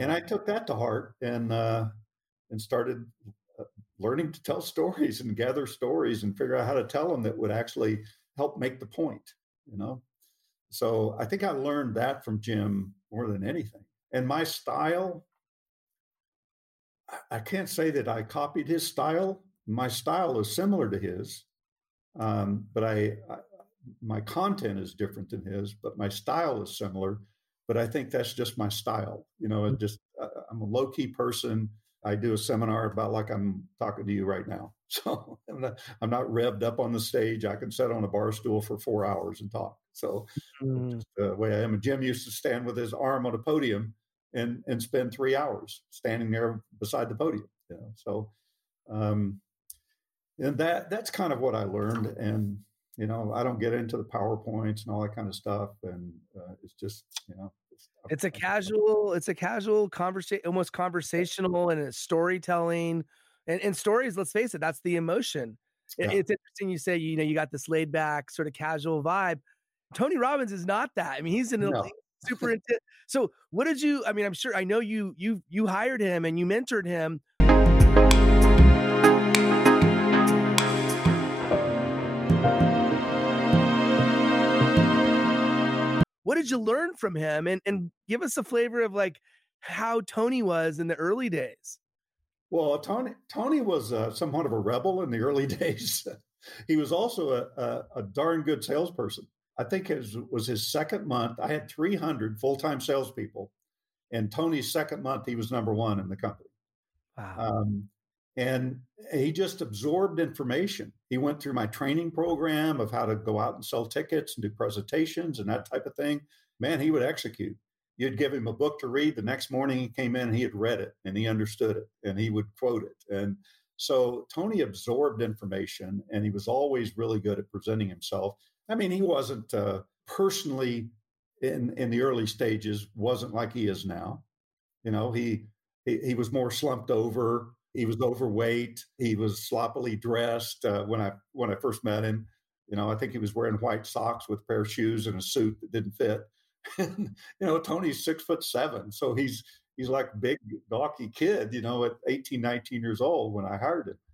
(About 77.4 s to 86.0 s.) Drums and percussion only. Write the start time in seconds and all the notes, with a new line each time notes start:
77.66 low conga
77.80 kick, cabasa
78.11 finger snap
78.42 cabasa
78.58 low conga
79.04 cabasa
79.35 finger snap
79.66 cabasa
79.82 low conga
80.27 cabasa
80.58 finger snap
80.89 cabasa
81.06 low conga
82.30 low conga
82.60 low conga
83.53 low conga
84.77 low conga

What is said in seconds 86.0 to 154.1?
What did you learn from him? And and give us a flavor of like how Tony was in the early days. Well, Tony Tony was uh, somewhat of a rebel in the early days. he was also a, a, a, darn good salesperson. I think it was his second month. I had 300 full time salespeople, and Tony's second month, he was number one in the company. Wow. Um, and he just absorbed information. He went through my training program of how to go out and sell tickets and do presentations and that type of thing. Man, he would execute. You'd give him a book to read. The next morning he came in he had read it and he understood it and he would quote it. And so Tony absorbed information and he was always really good at presenting himself. I mean, he wasn't uh, personally in in the early stages wasn't like he is now. You know, he he, he was more slumped over. He was overweight. He was sloppily dressed uh, when I when I first met him. You know, I think he was wearing white socks with a pair of shoes and a suit that didn't fit. you know, Tony's six foot seven, so he's he's like big gawky kid. You know, at 18, 19 years old when I hired him,